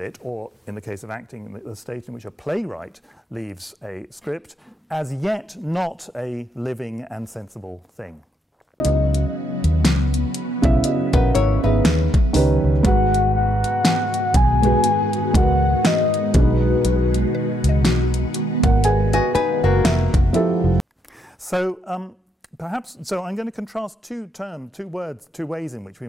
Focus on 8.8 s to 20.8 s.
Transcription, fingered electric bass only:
X:1
M:4/4
L:1/16
Q:"Swing 16ths" 1/4=60
K:G#m
V:1 name="Fingered electric bass" clef=bass
C,,2 z D,, C,,2 z B,,, z A,,, G,,, G,,, D,, z C,, C,, | G,,,4 z2 B,,,2 z2 C,,2 z2 B,,,2 | B,,,2 z C,, B,,,2 z G,,,3 z F,,, =F,,, F,,, z F,,, |]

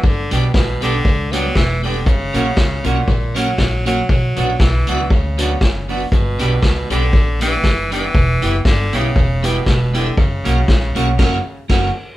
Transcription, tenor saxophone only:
X:1
M:4/4
L:1/8
Q:"Swing" 1/4=118
K:Glyd
V:1 name="Tenor saxophone" clef=bass
D, B,, B,, D,2 F, E, D, | C,3 ^A,,2 F,2 F, | F,2 E, E, C,3 z | B,,3 D,2 E,2 E,- |
E,2 D, C,2 B,,2 D, | C,6 z2 |]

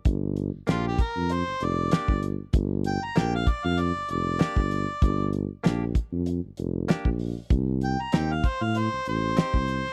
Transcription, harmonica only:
X:1
M:4/4
L:1/16
Q:"Swing 16ths" 1/4=97
K:Gm
V:1 name="Harmonica"
z4 F G B2 c2 d4 z2 | z2 g b g f d f d2 d6- | d2 z12 z2 | z2 g b g f c f c2 c6 |]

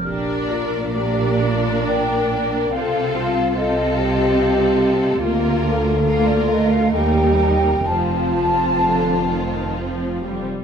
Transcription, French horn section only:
X:1
M:3/4
L:1/8
Q:1/4=66
K:Bb
V:1 name="French horn section"
G F G F B2 | A F A G3 | F A3 G2 | F4- F z |]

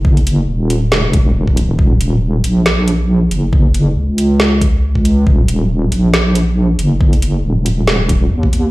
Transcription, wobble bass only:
X:1
M:4/4
L:1/8
Q:"Swing 16ths" 1/4=138
K:Ebphr
V:1 name="Wobble bass" clef=bass
G,,,2 E,,,2 F,,,4 | E,,,3 B,,,4 G,,,- | G,,,2 D,,6 | E,,,3 B,,,4 G,,,- |
G,,,2 E,,,4 E,,2 |]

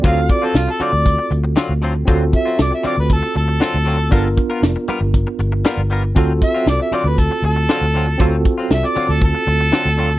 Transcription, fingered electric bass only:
X:1
M:4/4
L:1/16
Q:1/4=118
K:G
V:1 name="Fingered electric bass" clef=bass
D,,2 z2 C,, z2 D,,2 z D,,2 z D,,3 | D,,2 z2 C,, z2 D,,2 z D,,2 z D,,3 | G,,,2 z2 =F,,, z2 G,,,2 z G,,,2 z G,,,3 | D,,2 z2 C,, z2 D,,2 z D,,2 z D,,3 |
D,,2 z2 C,, z2 D,,2 z D,,2 z D,,3 |]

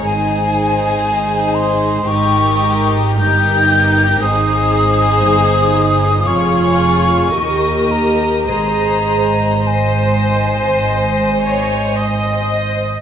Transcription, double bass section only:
X:1
M:4/4
L:1/8
Q:1/4=55
K:Ab
V:1 name="Double bass section" clef=bass
A,,,4 A,,,2 G,,,2 | A,,,2 G,,,2 F,,,2 E,,2 | A,,,8 |]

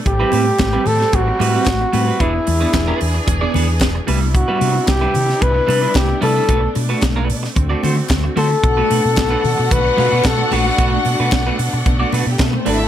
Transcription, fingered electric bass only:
X:1
M:4/4
L:1/16
Q:1/4=112
K:Bphr
V:1 name="Fingered electric bass" clef=bass
A,,,2 A,,2 A,,,2 A,,2 A,,,2 A,,2 A,,,2 A,,2 | E,,,2 E,,2 E,,,2 E,,2 E,,,2 E,,2 E,,,2 C,,2- | C,,2 C,2 C,,2 C,2 C,,2 C,2 C,,2 C,2 | B,,,2 B,,2 B,,,2 B,,2 D,,2 D,2 D,,2 D,2 |
B,,,2 B,, B,, B,,,2 B,, B,, B,,,2 B,, B,, B,,2 _B,,,2 | B,,,2 B,, B,, B,,,2 B,, B,, B,,,2 B,, B,, B,,2 ^G,,,2 |]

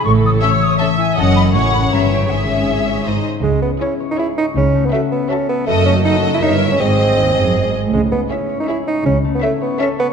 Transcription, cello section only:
X:1
M:3/4
L:1/16
Q:1/4=160
K:C#m
V:1 name="Cello section" clef=bass
A,,4 z8 | F,,4 A,,4 =G,,4 | G,,8 G,,2 z2 | C,4 z8 |
C,4 z8 | F,,8 =G,,4 | G,,4 D,,2 F,,2 G,,3 A,, | C,4 z8 |
C,4 z8 |]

